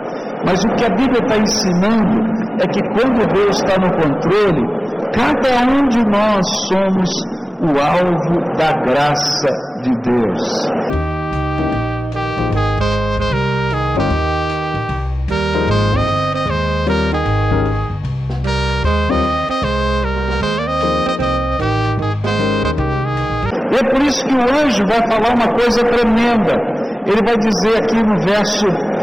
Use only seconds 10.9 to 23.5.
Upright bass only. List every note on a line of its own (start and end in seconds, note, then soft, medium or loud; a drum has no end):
10.92 11.30 D#2 medium
11.31 11.69 C#2 medium
11.71 12.33 A#1 medium
12.36 12.50 A#1 medium
12.50 13.26 G#1 medium
13.30 13.91 C2 medium
13.95 14.08 G1 medium
14.09 14.70 D#2 medium
14.74 14.88 A#1 medium
14.89 15.26 C2 medium
15.28 15.65 D#2 medium
15.67 16.04 G#1 medium
16.07 16.44 G1 medium
16.46 17.21 D#2 medium
17.25 17.86 G#1 medium
17.90 18.03 G1 medium
18.03 18.79 C2 medium
18.83 19.44 D#2 medium
19.48 muted upright bass stroke soft
19.62 20.37 C2 medium
20.41 21.02 D#2 medium
21.06 muted upright bass stroke soft
21.19 21.56 C2 medium
21.59 21.96 A1 medium
21.97 22.59 G#1 medium
22.63 22.77 D#2 medium
22.77 23.26 C2 medium
23.30 23.42 A#1 medium
23.43 23.51 G#1 medium